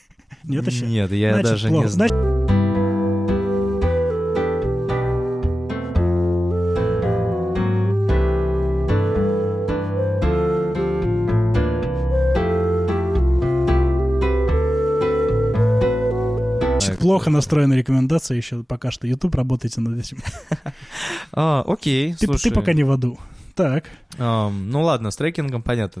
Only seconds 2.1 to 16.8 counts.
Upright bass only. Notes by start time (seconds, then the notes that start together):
Already playing: C2
2.49 G2
2.75 G2
3.28 D2
3.82 E2
4.62 B1
4.88 B1
5.43 E2
5.96 F2
6.75 A1
7.02 A1
7.55 G#2
8.09 C2
8.89 G2
9.15 G2
9.69 G2
10.22 D2
11.02 A1
11.29 A1
11.55 D2
11.82 C2
12.36 F2
13.15 C2
13.42 C2
13.68 C2
14.49 D2
15.28 A1
15.55 A1
15.81 A1
16.61 C2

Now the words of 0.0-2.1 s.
Нет еще? Нет, я значит, даже плохо, не знаю.